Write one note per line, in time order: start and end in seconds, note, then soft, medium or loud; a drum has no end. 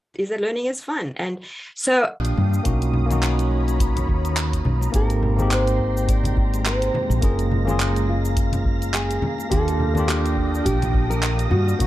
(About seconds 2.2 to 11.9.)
2.20 2.31 A#1 loud
2.20 2.63 A#3 medium
2.20 2.64 D4 medium
2.20 2.68 D4 medium
2.20 2.67 F4 medium
2.20 4.96 F4 medium
2.20 2.67 G4 loud
2.20 2.61 F5 medium
2.20 4.96 F5 medium
2.20 2.64 G5 medium
2.20 4.90 D#6 medium
2.25 closed hi-hat soft
2.25 cabasa soft
2.37 2.58 G2 medium
2.37 high conga medium
2.37 low conga medium
2.54 cabasa medium
2.63 4.03 B1 medium
2.63 3.05 A#3 medium
2.63 3.06 C#4 medium
2.63 3.06 D#4 medium
2.63 3.07 F#4 medium
2.63 4.92 C#5 medium
2.63 9.47 A#5 medium
2.63 4.92 B5 medium
2.63 kick loud
2.63 closed hi-hat medium
2.63 cabasa soft
2.82 closed hi-hat soft
2.82 cabasa soft
2.93 low conga medium
3.06 4.89 A#3 medium
3.06 4.90 C#4 medium
3.10 4.91 D#4 medium
3.10 4.92 F#4 medium
3.10 closed hi-hat soft
3.10 high conga medium
3.10 cabasa medium
3.23 clap medium
3.23 closed hi-hat medium
3.23 cabasa soft
3.39 closed hi-hat soft
3.39 cabasa soft
3.51 high bongo soft
3.68 closed hi-hat soft
3.68 cabasa medium
3.80 kick loud
3.80 closed hi-hat medium
3.80 high bongo medium
3.80 cabasa medium
3.96 closed hi-hat soft
3.96 high conga medium
3.96 low conga loud
3.96 cabasa soft
4.08 4.60 D#2 medium
4.08 kick medium
4.25 closed hi-hat soft
4.25 cabasa medium
4.37 clap loud
4.37 closed hi-hat medium
4.37 cabasa medium
4.53 kick medium
4.53 closed hi-hat soft
4.53 cabasa soft
4.65 4.87 B1 medium
4.65 high conga medium
4.65 low conga medium
4.81 high bongo medium
4.81 cabasa medium
4.92 6.88 G#1 medium
4.92 9.48 G#3 medium
4.92 5.34 A#3 medium
4.92 5.34 C4 medium
4.92 5.35 D#4 medium
4.92 5.35 G4 medium
4.92 5.41 A#4 medium
4.92 7.21 G5 medium
4.92 7.21 C6 medium
4.92 11.86 A#6 medium
4.92 kick loud
4.92 closed hi-hat medium
4.92 cabasa medium
5.10 closed hi-hat soft
5.10 cabasa soft
5.23 low conga medium
5.36 7.18 A#3 medium
5.36 7.20 C4 medium
5.36 7.20 D#4 medium
5.36 high conga medium
5.36 cabasa medium
5.41 7.21 G4 medium
5.41 5.52 G#4 medium
5.51 6.05 C5 medium
5.51 clap medium
5.51 closed hi-hat medium
5.51 cabasa soft
5.67 closed hi-hat soft
5.67 cabasa soft
5.80 kick medium
5.97 cabasa medium
6.08 6.66 D5 medium
6.08 kick loud
6.08 closed hi-hat medium
6.08 cabasa medium
6.24 closed hi-hat soft
6.24 high conga medium
6.24 low conga medium
6.24 cabasa soft
6.37 kick medium
6.37 high bongo medium
6.54 closed hi-hat soft
6.54 cabasa medium
6.66 7.23 C5 medium
6.66 clap loud
6.66 closed hi-hat medium
6.66 cabasa medium
6.82 closed hi-hat soft
6.82 cabasa soft
6.94 high conga medium
6.94 low conga loud
7.10 7.19 A#1 medium
7.10 cabasa medium
7.21 9.17 F#1 medium
7.21 7.63 A#3 medium
7.21 7.64 C#4 medium
7.21 7.64 F4 medium
7.21 7.64 G#4 medium
7.21 7.67 A#4 medium
7.21 11.76 F5 medium
7.21 kick loud
7.21 closed hi-hat medium
7.21 cabasa medium
7.39 closed hi-hat soft
7.39 cabasa soft
7.51 low conga medium
7.65 9.47 A#3 medium
7.65 9.48 C#4 medium
7.65 9.49 F4 medium
7.65 8.10 G#4 medium
7.65 high conga medium
7.65 cabasa medium
7.71 9.50 G#4 loud
7.80 clap loud
7.80 closed hi-hat medium
7.80 cabasa medium
7.96 closed hi-hat soft
7.96 cabasa soft
8.09 8.91 F4 medium
8.25 cabasa medium
8.37 kick loud
8.37 closed hi-hat medium
8.37 cabasa medium
8.52 closed hi-hat soft
8.52 high conga medium
8.52 low conga medium
8.52 cabasa soft
8.66 kick loud
8.82 closed hi-hat soft
8.82 cabasa medium
8.94 9.50 G#4 medium
8.94 clap loud
8.94 closed hi-hat medium
8.94 cabasa medium
9.11 closed hi-hat soft
9.11 cabasa soft
9.22 high conga medium
9.22 low conga loud
9.38 high bongo medium
9.38 cabasa medium
9.50 10.60 D#2 medium
9.50 9.91 A#3 medium
9.50 9.92 D4 medium
9.50 11.78 D4 medium
9.50 9.92 F4 medium
9.50 9.93 G4 loud
9.50 10.07 A4 medium
9.50 11.78 G5 medium
9.50 11.86 D#6 medium
9.50 kick loud
9.50 closed hi-hat medium
9.50 cabasa medium
9.68 closed hi-hat soft
9.68 cabasa soft
9.80 low conga medium
9.94 11.76 A#3 medium
9.94 11.77 D4 medium
9.94 11.78 F4 medium
9.94 high conga medium
9.94 cabasa medium
10.00 11.79 G4 medium
10.08 10.64 G4 medium
10.08 clap medium
10.08 closed hi-hat medium
10.08 cabasa medium
10.26 closed hi-hat soft
10.26 cabasa soft
10.37 kick medium
10.55 cabasa medium
10.65 11.46 A#1 loud
10.65 11.10 G4 medium
10.65 kick loud
10.65 closed hi-hat medium
10.65 cabasa medium
10.82 closed hi-hat soft
10.82 high conga medium
10.82 low conga medium
10.82 cabasa soft
10.94 kick loud
10.94 high bongo soft
11.10 11.51 A#4 medium
11.10 closed hi-hat soft
11.10 cabasa medium
11.23 clap loud
11.23 closed hi-hat medium
11.23 cabasa medium
11.39 closed hi-hat soft
11.39 cabasa soft
11.51 11.73 G2 medium
11.51 11.86 F#4 medium
11.51 high conga loud
11.51 low conga medium
11.68 cabasa medium
11.79 11.86 B1 medium
11.79 11.86 A#3 medium
11.79 11.86 C#4 medium
11.79 11.86 D#4 medium
11.79 11.86 F#4 loud
11.79 11.86 C#5 medium
11.79 11.86 F#5 medium
11.79 11.86 A#5 medium
11.79 kick loud
11.79 closed hi-hat medium
11.79 cabasa medium